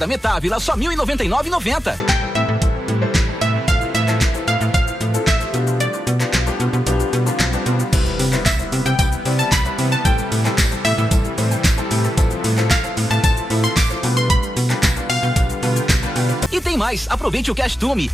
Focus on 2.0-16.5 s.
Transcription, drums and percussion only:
2.09 kick, snare, clap, closed hi-hat
2.35 closed hi-hat
2.62 kick, closed hi-hat
2.88 closed hi-hat
3.15 kick, snare, clap, closed hi-hat
3.41 closed hi-hat
3.68 kick, closed hi-hat, shaker
3.81 shaker
3.95 closed hi-hat, shaker
4.08 clap, shaker
4.21 kick, snare, clap, closed hi-hat, shaker
4.34 shaker
4.48 closed hi-hat, shaker
4.61 shaker
4.74 kick, closed hi-hat, shaker
4.88 shaker
5.01 closed hi-hat, shaker
5.14 shaker
5.27 kick, snare, clap, closed hi-hat, shaker
5.41 shaker
5.54 closed hi-hat, shaker
5.67 shaker
5.80 closed hi-hat, shaker
5.93 shaker
6.07 closed hi-hat, shaker
6.20 clap, shaker
6.33 snare, clap, closed hi-hat, shaker
6.47 shaker
6.60 closed hi-hat, shaker
6.73 shaker
6.87 closed hi-hat, shaker
7.00 shaker
7.13 closed hi-hat, shaker
7.27 shaker
7.40 snare, clap, closed hi-hat, shaker
7.53 shaker
7.66 closed hi-hat, shaker
7.80 shaker
7.93 kick, closed hi-hat, crash, shaker
8.06 shaker
8.19 open hi-hat, tambourine, shaker
8.33 clap, shaker
8.46 kick, snare, clap, closed hi-hat, tambourine, shaker
8.59 shaker
8.72 open hi-hat, tambourine, shaker
8.86 shaker
8.99 kick, closed hi-hat, tambourine, shaker
9.12 shaker
9.25 open hi-hat, tambourine, shaker
9.39 shaker
9.52 kick, snare, clap, closed hi-hat, tambourine, shaker
9.65 shaker
9.79 open hi-hat, tambourine, shaker
9.92 shaker
10.05 kick, closed hi-hat, tambourine, shaker
10.18 shaker
10.32 open hi-hat, tambourine, shaker
10.45 clap, shaker
10.58 kick, snare, clap, closed hi-hat, tambourine, shaker
10.71 shaker
10.85 open hi-hat, tambourine, shaker
10.98 shaker
11.11 kick, closed hi-hat, tambourine, shaker
11.25 shaker
11.38 open hi-hat, tambourine, shaker
11.51 shaker
11.64 kick, snare, clap, closed hi-hat, tambourine, shaker
11.78 shaker
11.91 open hi-hat, tambourine, shaker
12.04 shaker
12.18 kick, closed hi-hat, tambourine, shaker
12.31 shaker
12.44 open hi-hat, tambourine, shaker
12.57 clap, shaker
12.71 kick, snare, clap, closed hi-hat, tambourine, shaker
12.84 shaker
12.97 open hi-hat, tambourine, shaker
13.10 shaker
13.24 kick, closed hi-hat, tambourine, shaker
13.37 shaker
13.50 open hi-hat, tambourine, shaker
13.64 shaker
13.77 kick, snare, clap, closed hi-hat, tambourine, shaker
13.90 shaker
14.03 open hi-hat, tambourine, shaker
14.17 shaker
14.30 kick, closed hi-hat, shaker
14.43 shaker
14.57 open hi-hat, tambourine, shaker
14.70 clap, shaker
14.83 kick, snare, clap, closed hi-hat, tambourine, shaker
14.96 shaker
15.09 open hi-hat, tambourine, shaker
15.23 shaker
15.36 kick, closed hi-hat, tambourine, shaker
15.50 shaker
15.63 open hi-hat, tambourine, shaker
15.76 shaker
15.89 kick, snare, clap, closed hi-hat, tambourine, shaker
16.03 shaker
16.16 open hi-hat, tambourine, shaker
16.29 shaker
16.42 closed hi-hat, tambourine, shaker

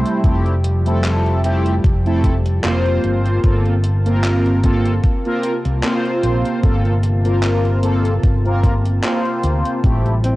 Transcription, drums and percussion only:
0.06 closed hi-hat
0.24 kick, closed hi-hat
0.46 closed hi-hat
0.64 closed hi-hat
0.86 closed hi-hat
1.04 clap, closed hi-hat
1.26 closed hi-hat
1.44 closed hi-hat
1.66 closed hi-hat
1.84 kick, closed hi-hat
2.06 closed hi-hat
2.24 kick, closed hi-hat
2.46 closed hi-hat
2.64 clap, closed hi-hat
2.86 closed hi-hat
3.04 closed hi-hat
3.26 closed hi-hat
3.44 kick, closed hi-hat
3.66 closed hi-hat
3.84 closed hi-hat
4.06 closed hi-hat
4.24 clap, closed hi-hat
4.46 closed hi-hat
4.63 kick, closed hi-hat
4.85 closed hi-hat
5.04 kick, closed hi-hat
5.25 closed hi-hat
5.44 closed hi-hat
5.65 closed hi-hat
5.83 clap, closed hi-hat
6.05 closed hi-hat
6.23 closed hi-hat
6.45 closed hi-hat
6.63 kick, closed hi-hat
6.85 closed hi-hat
7.03 closed hi-hat
7.25 closed hi-hat
7.43 clap, closed hi-hat
7.65 closed hi-hat
7.83 closed hi-hat
8.05 closed hi-hat
8.23 kick, closed hi-hat
8.45 closed hi-hat
8.63 kick, closed hi-hat
8.85 closed hi-hat
9.04 clap, closed hi-hat
9.25 closed hi-hat
9.43 closed hi-hat
9.65 closed hi-hat
9.84 kick, closed hi-hat
10.05 closed hi-hat
10.24 closed hi-hat

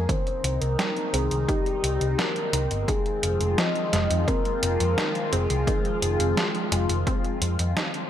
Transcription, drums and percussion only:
0.09 kick, closed hi-hat
0.27 closed hi-hat
0.44 closed hi-hat
0.62 closed hi-hat
0.79 snare, closed hi-hat
0.97 closed hi-hat
1.14 closed hi-hat
1.31 closed hi-hat
1.49 kick, closed hi-hat
1.66 closed hi-hat
1.84 closed hi-hat
2.01 closed hi-hat
2.19 snare, closed hi-hat
2.36 closed hi-hat
2.53 closed hi-hat
2.71 closed hi-hat
2.88 kick, closed hi-hat
3.06 closed hi-hat
3.23 closed hi-hat
3.41 closed hi-hat
3.58 snare, closed hi-hat
3.76 closed hi-hat
3.93 snare, closed hi-hat
4.11 closed hi-hat
4.28 kick, closed hi-hat
4.45 closed hi-hat
4.63 closed hi-hat
4.80 closed hi-hat
4.98 snare, closed hi-hat
5.15 closed hi-hat
5.33 closed hi-hat
5.50 closed hi-hat
5.67 kick, closed hi-hat
5.85 closed hi-hat
6.02 closed hi-hat
6.20 closed hi-hat
6.37 snare, closed hi-hat
6.55 closed hi-hat
6.72 closed hi-hat
6.89 closed hi-hat
7.07 kick, closed hi-hat
7.25 closed hi-hat
7.42 closed hi-hat
7.59 closed hi-hat
7.77 snare, closed hi-hat
7.94 closed hi-hat

